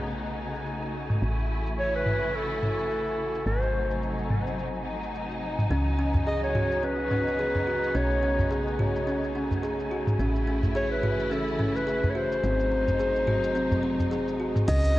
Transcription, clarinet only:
1.79 1.94 C#5 loud
1.95 2.37 B4 medium
2.35 3.46 A4 medium
3.47 3.99 C5 medium
6.27 6.42 D#5 loud
6.43 6.85 C#5 medium
6.84 7.97 B4 medium
7.95 8.51 C#5 medium
10.76 10.91 C#5 loud
10.92 11.34 B4 medium
11.32 11.78 A4 medium
11.76 12.11 B4 medium
12.10 12.17 C#5 medium
12.16 14.40 C5 medium
14.68 14.99 D#5 loud

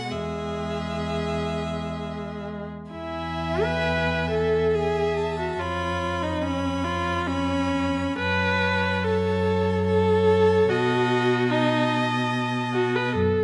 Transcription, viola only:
0.11 2.66 G#3 soft
2.92 3.65 E4 medium
3.64 4.29 B4 medium
4.30 4.75 A4 medium
4.74 5.38 G#4 medium
5.39 5.61 F#4 soft
5.60 6.24 F4 medium
6.23 6.44 D#4 medium
6.42 6.86 C#4 medium
6.84 7.28 F4 medium
7.27 8.18 C#4 medium
8.18 9.06 B4 medium
9.04 9.86 A4 medium
9.86 10.70 A4 medium
10.69 11.52 F#4 medium
11.51 11.91 D#4 medium
12.73 12.97 F#4 medium
12.95 13.15 B4 medium
13.15 13.43 A4 medium

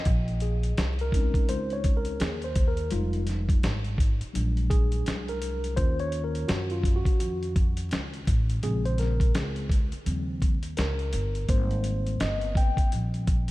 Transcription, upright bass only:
0.06 0.74 A#1 loud
0.78 1.32 C2 medium
1.34 muted upright bass stroke soft
1.49 2.17 C#2 medium
2.20 2.88 D#2 loud
2.92 3.60 F1 loud
3.63 4.18 G#1 medium
4.21 muted upright bass stroke soft
4.35 5.03 A#1 medium
5.07 5.74 C2 medium
5.77 6.45 D#2 loud
6.49 7.04 F#2 medium
7.06 muted upright bass stroke soft
7.21 7.88 F2 medium
7.92 8.26 C#2 medium
8.27 8.61 A1 medium
8.63 9.31 A#1 loud
9.35 9.90 C#2 medium
9.93 muted upright bass stroke soft
10.06 10.74 D#2 medium
10.78 11.12 C#2 loud
11.14 11.47 G1 medium
11.49 12.17 G#1 medium
12.21 12.75 G1 medium
12.77 muted upright bass stroke soft
12.93 13.50 A#1 medium

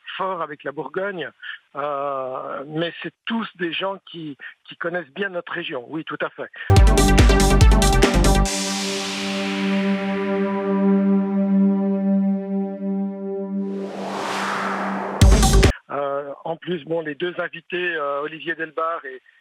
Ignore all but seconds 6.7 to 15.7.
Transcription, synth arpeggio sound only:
6.76 6.81 G3 loud
6.87 6.92 A3 medium
6.98 7.02 G4 medium
7.08 7.15 G4 medium
7.19 7.22 G3 loud
7.29 7.32 G4 loud
7.40 7.45 G3 medium
7.50 7.55 G4 medium
7.61 7.66 A4 loud
7.71 7.76 A3 medium
7.82 7.87 G4 medium
7.93 8.00 G4 medium
8.03 8.08 G3 medium
8.14 8.21 F3 medium
8.24 8.32 G3 medium
8.35 8.40 G4 medium
15.21 15.26 G3 loud
15.32 15.37 A3 medium
15.43 15.47 G4 medium
15.53 15.60 G4 medium
15.64 15.67 G3 loud

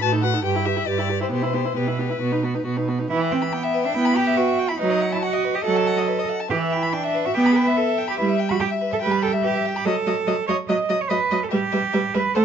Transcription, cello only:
0.02 0.39 A2 medium
0.44 0.83 G2 medium
0.88 1.27 G2 medium
1.32 1.72 B2 medium
1.77 2.16 B2 medium
2.21 2.61 B2 medium
2.66 3.05 B2 medium
3.10 3.18 E4 medium
3.31 3.39 C4 medium
3.53 3.87 B3 medium
3.85 3.96 D4 medium
3.95 4.17 E4 medium
4.16 4.39 G4 medium
4.37 4.71 F#4 medium
4.70 4.79 E4 medium
4.79 5.11 D#4 medium
5.12 5.21 E4 medium
5.22 5.57 F#4 medium
5.55 5.64 G4 medium
5.65 6.27 A4 medium
6.50 6.58 G4 medium
6.72 6.95 E4 medium
6.93 7.27 D4 medium
7.26 7.37 F#4 medium
7.35 7.58 G4 medium
7.56 7.79 B4 medium
7.77 8.08 A4 medium
8.10 8.18 G4 medium
8.18 8.26 E4 medium
8.51 8.55 F#4 medium
8.60 8.68 G4 medium
8.93 8.97 A4 medium
9.02 9.23 B4 medium
9.23 9.31 A4 medium
9.44 9.74 G4 medium
9.76 9.87 G4 medium
9.86 10.47 A4 medium
10.48 10.56 C#5 medium
10.69 11.02 D#5 medium
11.01 11.11 C#5 medium
11.10 11.45 B4 medium
11.43 11.51 A4 medium
11.52 12.16 G4 medium
12.14 12.35 B4 medium
12.35 12.43 A4 medium

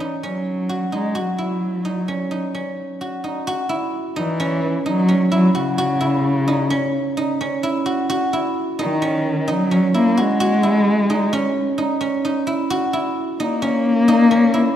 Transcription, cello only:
0.23 0.89 F#3 medium
0.94 1.20 G#3 medium
1.18 3.02 F#3 medium
4.17 4.82 E3 medium
4.87 5.30 F#3 loud
5.34 5.55 F#3 medium
5.57 7.37 C#3 medium
8.80 9.51 D#3 medium
9.50 9.95 F#3 loud
9.96 10.21 A#3 medium
10.20 12.02 G#3 loud
13.38 14.76 A#3 loud

